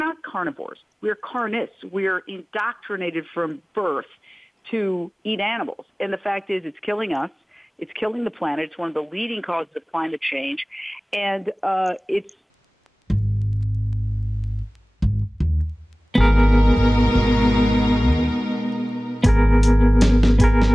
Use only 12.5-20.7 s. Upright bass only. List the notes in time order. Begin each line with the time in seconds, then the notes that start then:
13.10 G#1
15.02 G#1
15.40 D#2
16.17 G#1
16.77 G#1
17.15 G#1
18.09 D#2
19.25 G#1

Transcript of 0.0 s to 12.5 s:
not carnivores. We're carnists. We're indoctrinated from birth to eat animals. And the fact is, it's killing us. It's killing the planet. It's one of the leading causes of climate change. And uh, it's